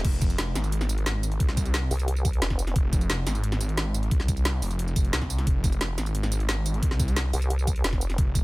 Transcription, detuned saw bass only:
0, 0, Header, 1, 2, 480
1, 0, Start_track
1, 0, Key_signature, -4, "minor"
1, 0, Tempo, 338983
1, 65, Time_signature, 4, 2, 24, 8
1, 11938, End_track
2, 0, Start_track
2, 0, Title_t, "Detuned saw bass"
2, 0, Program_c, 0, 39
2, 65, Note_on_c, 0, 29, 97
2, 766, Note_off_c, 0, 29, 0
2, 784, Note_on_c, 0, 32, 93
2, 1965, Note_off_c, 0, 32, 0
2, 1985, Note_on_c, 0, 36, 99
2, 2686, Note_off_c, 0, 36, 0
2, 3905, Note_on_c, 0, 29, 98
2, 4606, Note_off_c, 0, 29, 0
2, 4625, Note_on_c, 0, 32, 96
2, 5805, Note_off_c, 0, 32, 0
2, 5825, Note_on_c, 0, 36, 102
2, 6526, Note_off_c, 0, 36, 0
2, 6544, Note_on_c, 0, 29, 98
2, 7245, Note_off_c, 0, 29, 0
2, 7265, Note_on_c, 0, 36, 99
2, 7726, Note_off_c, 0, 36, 0
2, 7745, Note_on_c, 0, 29, 103
2, 8446, Note_off_c, 0, 29, 0
2, 8465, Note_on_c, 0, 32, 93
2, 9646, Note_off_c, 0, 32, 0
2, 9665, Note_on_c, 0, 36, 100
2, 10366, Note_off_c, 0, 36, 0
2, 11585, Note_on_c, 0, 29, 102
2, 11938, Note_off_c, 0, 29, 0
2, 11938, End_track
0, 0, End_of_file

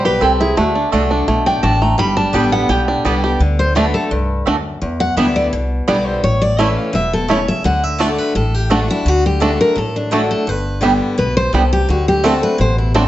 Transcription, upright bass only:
0, 0, Header, 1, 2, 480
1, 0, Start_track
1, 0, Tempo, 353774
1, 773, Time_signature, 4, 2, 24, 8
1, 17746, End_track
2, 0, Start_track
2, 0, Title_t, "Upright bass"
2, 0, Program_c, 0, 32
2, 0, Note_on_c, 0, 35, 82
2, 220, Note_off_c, 0, 35, 0
2, 289, Note_on_c, 0, 36, 80
2, 699, Note_off_c, 0, 36, 0
2, 777, Note_on_c, 0, 38, 96
2, 1128, Note_off_c, 0, 38, 0
2, 1252, Note_on_c, 0, 36, 88
2, 1661, Note_off_c, 0, 36, 0
2, 1727, Note_on_c, 0, 35, 81
2, 2139, Note_off_c, 0, 35, 0
2, 2209, Note_on_c, 0, 33, 88
2, 2620, Note_off_c, 0, 33, 0
2, 2688, Note_on_c, 0, 31, 85
2, 3043, Note_off_c, 0, 31, 0
2, 3167, Note_on_c, 0, 33, 86
2, 3579, Note_off_c, 0, 33, 0
2, 3645, Note_on_c, 0, 35, 84
2, 4058, Note_off_c, 0, 35, 0
2, 4131, Note_on_c, 0, 36, 82
2, 4541, Note_off_c, 0, 36, 0
2, 4606, Note_on_c, 0, 38, 90
2, 5313, Note_off_c, 0, 38, 0
2, 5572, Note_on_c, 0, 36, 80
2, 5982, Note_off_c, 0, 36, 0
2, 6059, Note_on_c, 0, 38, 75
2, 6466, Note_off_c, 0, 38, 0
2, 6536, Note_on_c, 0, 40, 98
2, 6887, Note_off_c, 0, 40, 0
2, 7009, Note_on_c, 0, 38, 95
2, 7420, Note_off_c, 0, 38, 0
2, 7495, Note_on_c, 0, 36, 81
2, 7903, Note_off_c, 0, 36, 0
2, 7976, Note_on_c, 0, 35, 79
2, 8384, Note_off_c, 0, 35, 0
2, 8454, Note_on_c, 0, 33, 92
2, 9157, Note_off_c, 0, 33, 0
2, 9406, Note_on_c, 0, 28, 82
2, 10112, Note_off_c, 0, 28, 0
2, 10368, Note_on_c, 0, 38, 91
2, 11073, Note_off_c, 0, 38, 0
2, 11325, Note_on_c, 0, 33, 81
2, 12031, Note_off_c, 0, 33, 0
2, 12280, Note_on_c, 0, 38, 90
2, 12987, Note_off_c, 0, 38, 0
2, 13245, Note_on_c, 0, 33, 77
2, 13951, Note_off_c, 0, 33, 0
2, 14209, Note_on_c, 0, 31, 88
2, 14913, Note_off_c, 0, 31, 0
2, 15168, Note_on_c, 0, 35, 89
2, 15577, Note_off_c, 0, 35, 0
2, 15644, Note_on_c, 0, 36, 84
2, 16054, Note_off_c, 0, 36, 0
2, 16125, Note_on_c, 0, 38, 90
2, 16830, Note_off_c, 0, 38, 0
2, 17084, Note_on_c, 0, 33, 87
2, 17746, Note_off_c, 0, 33, 0
2, 17746, End_track
0, 0, End_of_file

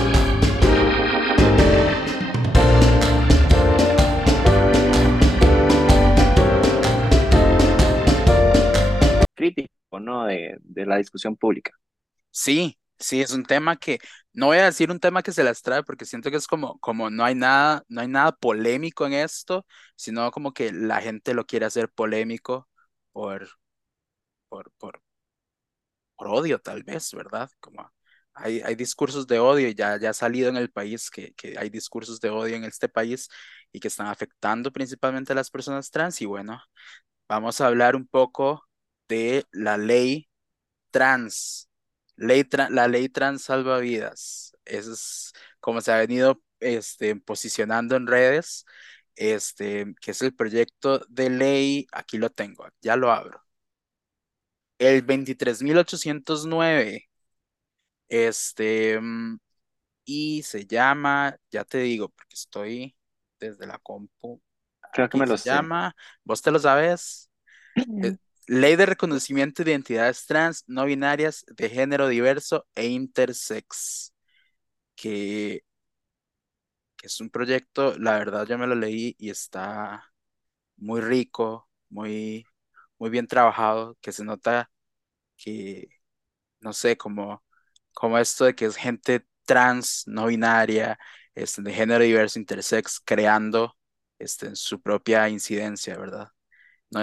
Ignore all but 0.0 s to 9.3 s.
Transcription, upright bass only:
0, 0, Header, 1, 2, 480
1, 0, Start_track
1, 0, Key_signature, -2, "major"
1, 0, Tempo, 476948
1, 639, Time_signature, 4, 2, 24, 8
1, 9310, End_track
2, 0, Start_track
2, 0, Title_t, "Upright bass"
2, 0, Program_c, 0, 32
2, 144, Note_on_c, 0, 31, 94
2, 560, Note_off_c, 0, 31, 0
2, 628, Note_on_c, 0, 32, 98
2, 822, Note_off_c, 0, 32, 0
2, 1391, Note_on_c, 0, 32, 100
2, 1533, Note_off_c, 0, 32, 0
2, 1595, Note_on_c, 0, 29, 104
2, 1788, Note_off_c, 0, 29, 0
2, 2563, Note_on_c, 0, 34, 116
2, 2974, Note_off_c, 0, 34, 0
2, 3049, Note_on_c, 0, 36, 96
2, 3285, Note_off_c, 0, 36, 0
2, 3327, Note_on_c, 0, 38, 86
2, 3499, Note_off_c, 0, 38, 0
2, 3530, Note_on_c, 0, 41, 103
2, 3938, Note_off_c, 0, 41, 0
2, 4012, Note_on_c, 0, 30, 86
2, 4419, Note_off_c, 0, 30, 0
2, 4491, Note_on_c, 0, 31, 108
2, 4898, Note_off_c, 0, 31, 0
2, 4973, Note_on_c, 0, 35, 105
2, 5208, Note_off_c, 0, 35, 0
2, 5251, Note_on_c, 0, 36, 96
2, 5421, Note_off_c, 0, 36, 0
2, 5457, Note_on_c, 0, 38, 99
2, 5861, Note_off_c, 0, 38, 0
2, 5934, Note_on_c, 0, 30, 103
2, 6339, Note_off_c, 0, 30, 0
2, 6410, Note_on_c, 0, 31, 104
2, 6817, Note_off_c, 0, 31, 0
2, 6888, Note_on_c, 0, 34, 103
2, 7123, Note_off_c, 0, 34, 0
2, 7163, Note_on_c, 0, 36, 88
2, 7335, Note_off_c, 0, 36, 0
2, 7365, Note_on_c, 0, 29, 112
2, 7772, Note_off_c, 0, 29, 0
2, 7843, Note_on_c, 0, 28, 101
2, 8250, Note_off_c, 0, 28, 0
2, 8321, Note_on_c, 0, 29, 111
2, 8728, Note_off_c, 0, 29, 0
2, 8799, Note_on_c, 0, 31, 93
2, 9206, Note_off_c, 0, 31, 0
2, 9310, End_track
0, 0, End_of_file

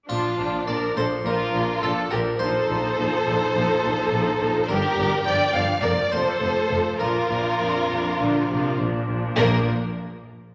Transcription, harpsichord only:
0, 0, Header, 1, 2, 480
1, 0, Start_track
1, 0, Key_signature, -2, "major"
1, 0, Tempo, 573066
1, 83, Time_signature, 4, 2, 24, 8
1, 4881, Tempo, 588235
1, 8731, End_track
2, 0, Start_track
2, 0, Title_t, "Harpsichord"
2, 0, Program_c, 0, 6
2, 75, Note_on_c, 0, 65, 43
2, 531, Note_off_c, 0, 65, 0
2, 566, Note_on_c, 0, 74, 46
2, 791, Note_off_c, 0, 74, 0
2, 813, Note_on_c, 0, 72, 47
2, 1036, Note_off_c, 0, 72, 0
2, 1055, Note_on_c, 0, 70, 48
2, 1502, Note_off_c, 0, 70, 0
2, 1533, Note_on_c, 0, 69, 51
2, 1756, Note_off_c, 0, 69, 0
2, 1765, Note_on_c, 0, 70, 54
2, 1992, Note_off_c, 0, 70, 0
2, 2004, Note_on_c, 0, 72, 57
2, 3891, Note_off_c, 0, 72, 0
2, 3924, Note_on_c, 0, 70, 65
2, 4366, Note_off_c, 0, 70, 0
2, 4395, Note_on_c, 0, 79, 65
2, 4620, Note_off_c, 0, 79, 0
2, 4635, Note_on_c, 0, 77, 64
2, 4861, Note_off_c, 0, 77, 0
2, 4878, Note_on_c, 0, 74, 60
2, 5100, Note_off_c, 0, 74, 0
2, 5118, Note_on_c, 0, 72, 64
2, 5807, Note_off_c, 0, 72, 0
2, 5837, Note_on_c, 0, 70, 45
2, 7262, Note_off_c, 0, 70, 0
2, 7774, Note_on_c, 0, 70, 66
2, 8038, Note_off_c, 0, 70, 0
2, 8731, End_track
0, 0, End_of_file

